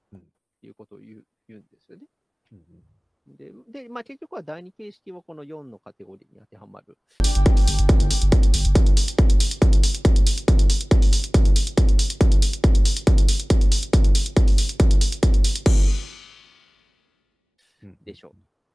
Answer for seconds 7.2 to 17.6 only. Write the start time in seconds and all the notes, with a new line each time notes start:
Already playing: D4 G4 G5
7.24 open hi-hat
7.35 G1, closed hi-hat
7.46 kick, closed hi-hat
7.57 open hi-hat
7.67 G1, open hi-hat
7.79 G1, closed hi-hat
7.89 kick, closed hi-hat
8.00 G1, closed hi-hat
8.11 open hi-hat
8.22 G1, closed hi-hat
8.32 kick, closed hi-hat
8.43 closed hi-hat
8.54 G1, open hi-hat
8.65 G1, closed hi-hat
8.75 kick, closed hi-hat
8.86 closed hi-hat
8.97 open hi-hat
9.08 closed hi-hat
9.19 kick, closed hi-hat
9.30 closed hi-hat
9.40 open hi-hat
9.51 closed hi-hat
9.62 kick, closed hi-hat
9.73 closed hi-hat
9.83 open hi-hat
9.95 closed hi-hat
10.05 kick, closed hi-hat
10.16 closed hi-hat
10.27 open hi-hat
10.38 closed hi-hat
10.48 kick, closed hi-hat
10.59 closed hi-hat
10.70 open hi-hat
10.81 closed hi-hat
10.91 kick, closed hi-hat
11.02 open hi-hat
11.13 open hi-hat
11.24 closed hi-hat
11.34 kick, closed hi-hat
11.45 closed hi-hat
11.56 open hi-hat
11.67 closed hi-hat
11.78 kick, closed hi-hat
11.89 closed hi-hat
11.99 open hi-hat
12.10 closed hi-hat
12.21 kick, closed hi-hat
12.32 closed hi-hat
12.42 open hi-hat
12.53 closed hi-hat
12.64 kick, closed hi-hat
12.75 closed hi-hat
12.85 open hi-hat
12.97 closed hi-hat
13.07 kick, closed hi-hat
13.18 closed hi-hat
13.28 open hi-hat
13.40 closed hi-hat
13.50 kick, closed hi-hat
13.61 closed hi-hat
13.72 open hi-hat
13.83 closed hi-hat
13.93 kick, closed hi-hat
14.04 closed hi-hat
14.15 open hi-hat
14.26 closed hi-hat
14.37 kick, closed hi-hat
14.48 open hi-hat
14.58 open hi-hat
14.69 closed hi-hat
14.80 kick, closed hi-hat
14.91 closed hi-hat
15.01 open hi-hat
15.12 closed hi-hat
15.23 kick, closed hi-hat
15.34 closed hi-hat
15.44 open hi-hat
15.56 closed hi-hat
15.66 kick, crash